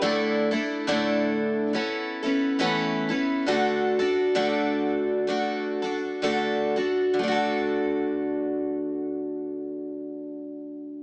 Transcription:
X:1
M:4/4
L:1/8
Q:"Swing" 1/4=65
K:D
V:1 name="Twelve-string acoustic guitar"
[A,,D,A,DEA] [A,DEA] [A,,D,A,DEA]2 [B,CEA] [B,CEA] [A,,E,B,CEA] [B,CEA] | [D,A,DFA] [DFA] [D,A,DFA]2 [A,DFA] [DFA] [D,A,DFA] [DFA] | [D,A,DFA]8 |]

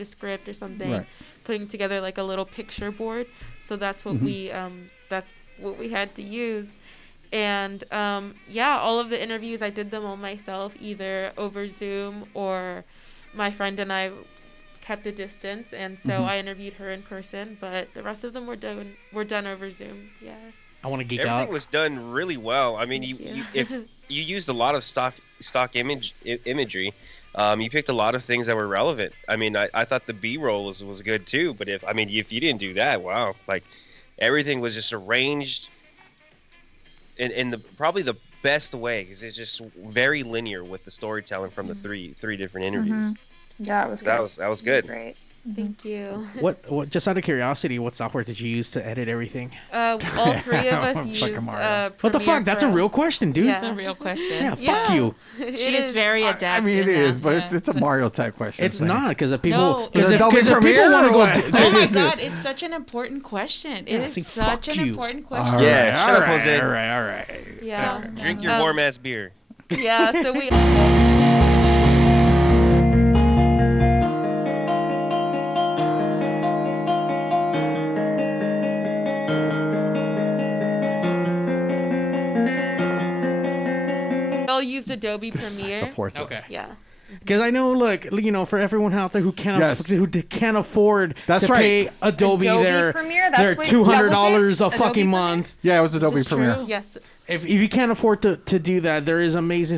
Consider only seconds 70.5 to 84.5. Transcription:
X:1
M:4/4
L:1/16
Q:1/4=137
K:Db
V:1 name="Overdriven electric guitar"
[D,F,B,FA]2 [B,FA]2 [D,F,B,FA]2 [B,FA]2 [F,B,FA]2 [B,FA]2 [D,F,B,FA]4 | z16 | z16 | z16 |
z16 | z16 | z16 | z16 |]
V:2 name="Clean electric guitar"
[F,B,FA]2 E F B,2 F2 A2 F2 A2 F2 | F,2 B,2 F2 B,2 A2 F2 B,2 F2 | [E,F]2 A,2 D2 F2 D2 F2 D2 F2 | [E,F]2 A,2 D2 F2 D2 F2 D2 F2 |
[E,D]2 E,2 A,2 D2 A,2 D2 A,2 D2 | [E,D]2 E,2 A,2 D2 A,2 D2 A,2 D2 | [F,D]2 F,2 C2 D2 C2 D2 B, C D2 | [F,D]2 F,2 C2 D2 C2 D2 C2 D2 |]
V:3 name="Picked electric bass" clef=bass
D,,2 D,,2 D,,2 D,2 D,,2 D,,2 D,,2 D,,2 | D,,2 D,,2 D,,2 C,,2 D,,2 D,,2 C,,2 C,,2 | z16 | z16 |
z16 | z16 | z16 | z16 |]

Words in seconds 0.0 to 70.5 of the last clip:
script or something, Right. putting together like a little picture board. So that's what Mhm. we um, that's what we had to use. And um, yeah, all of the interviews I did them all myself, either over Zoom or my friend and I kept a distance, and so Mhm. I interviewed her in person. But the rest of them were done were done over Zoom. Yeah. I want to geek Everything out. was done really well. I mean, you, you if you used a lot of stock stock image I- imagery, um, you picked a lot of things that were relevant. I mean, I, I thought the B roll was was good too. But if I mean, if you didn't do that, wow, like everything was just arranged in in the probably the best way because it's just very linear with the storytelling from the three three different interviews. Mhm. Yeah, it was That good. was that was good. Great. Thank you. What, what? Just out of curiosity, what software did you use to edit everything? Uh, all three of us used Mario. uh, What the Premiere fuck? That's a real question, dude. Yeah. It's a real question. Yeah, fuck you. It She is is. very I adept. mean, it in is, that, but yeah. it's it's a Mario type question. It's like- not because if people because Is it if, if people Premiere want to go. Oh my god, it's such an important question. It Yeah, is see, such an you. important question. right, Yeah, all shut up, right, Jose. all right, all right. Yeah. Drink your Um, warm ass beer. Yeah, so we